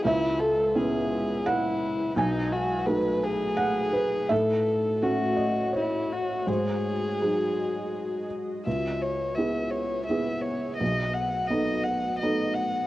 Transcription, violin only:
X:1
M:3/4
L:1/8
Q:1/4=84
K:C#m
V:1 name="Violin"
E A G2 E2 | D F B G3 | A2 F2 E F | G4- G z |
e c e c e c | d f d f d f |]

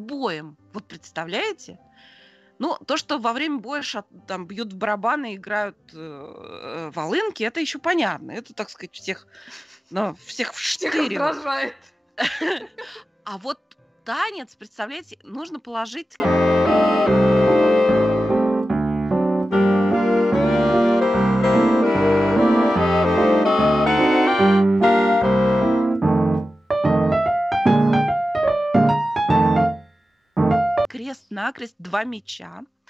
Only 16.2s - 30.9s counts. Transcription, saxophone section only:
X:1
M:4/4
L:1/8
Q:"Swing" 1/4=147
K:Fmix
V:1 name="Saxophone section"
[A,EGc]2 [CGAe]2 [A,EGc]4- | [A,EGc]4 z4 | [F,B,DG]2 [G,DFB]2 [B,FGd]3 [B,=EGc]- | [B,=EGc] [B,EGc]2 [G,DEB]3 [B,EGd]2 |
[CGAe] [A,EGc]2 [C_GAe]2 [EAc^f]2 [=FBd=g]- | [FBdg] z [DGBf]2 [B,=EGc]3 z | z8 | z8 |
z8 |]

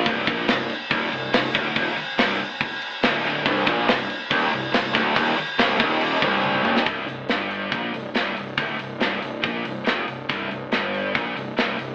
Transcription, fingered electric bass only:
X:1
M:4/4
L:1/8
Q:1/4=141
K:Cm
V:1 name="Fingered electric bass" clef=bass
C,,, B,,, C,,, z E,,, C,,, C,,, D,,, | E,,, z C,,, z3 D,,,2 | C,,, B,,, C,,, z E,,, C,,, C,,, D,,, | E,,, z C,,, E,,,2 C,,,2 E,,, |
C,,, C,,, G,,,2 B,,, C,,, C,,, C,,, | D,,, C,,, C,,, C,,, B,,, C,,, F,,, C,,, | C,,, C,,, G,,,2 B,,, C,,, C,,, C,,, |]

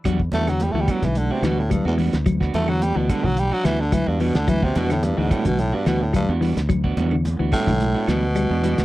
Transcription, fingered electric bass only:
X:1
M:4/4
L:1/16
Q:1/4=108
K:Em
V:1 name="Fingered electric bass" clef=bass
E,,2 E,,3 D,, z B,,,2 z D,,3 E,,2 D,,- | D,,2 E,,3 D,, z B,,,2 z D,,3 E,,2 D,,- | D,,2 E,,3 D,, z B,,,2 z D,,3 E,,2 D,,- | D,,2 E,,3 D,, z B,,,2 z D,,3 E,,2 D,, |]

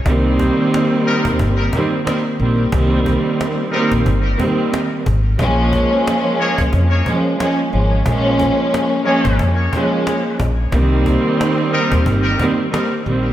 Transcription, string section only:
X:1
M:4/4
L:1/8
Q:"Swing 16ths" 1/4=90
K:Cphr
V:1 name="String section"
[E,G,B,C]4- [E,G,B,C] [E,G,B,C] [E,G,B,C] [E,G,B,C] | [E,G,B,C]3 [E,G,B,C] z [E,G,B,C]2 z | [F,A,B,D]4- [F,A,B,D] [F,A,B,D] [F,A,B,D] [F,A,B,D] | [F,A,B,D]3 [F,A,B,D] z [F,A,B,D]2 z |
[E,G,B,C]4- [E,G,B,C] [E,G,B,C] [E,G,B,C] [E,G,B,C] |]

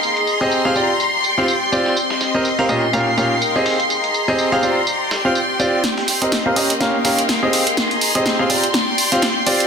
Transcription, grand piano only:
X:1
M:4/4
L:1/16
Q:"Swing 16ths" 1/4=124
K:Cm
V:1 name="Grand piano"
z3 [CGAe]2 [CGAf] [CFGd] z4 [CFGf] z2 [CFGd]2 | z3 [CGBe] z [CGBf] [B,,_DGBe] z [B,,DGBf] z [B,,DGBf] z2 [CGAe]2 z | z3 [CGAe]2 [CGAf] [CFGd] z4 [CFGf] z2 [CFGd]2 | z3 [CGBe] z [CGBf] [_DGBe] z [DGBf] z [DGBf] z2 [CGAe]2 z |
z3 [CGAe]2 [CGAf] [CFGd] z4 [CFGf] z2 [CFGd]2 |]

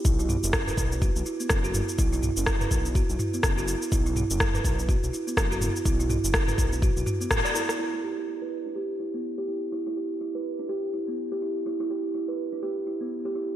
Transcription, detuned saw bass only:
X:1
M:4/4
L:1/16
Q:"Swing 16ths" 1/4=124
K:Em
V:1 name="Detuned saw bass" clef=bass
B,,,3 F,,,3 B,,,3 B,,, z2 F,,,3 z | B,,,3 F,,,3 B,,,3 B,,, z2 F,,,3 z | B,,,3 F,,,3 B,,,3 B,,, z2 F,,,3 z | B,,,3 F,,,3 B,,,3 B,,, z2 A,,, z3 |
z16 | z16 | z16 |]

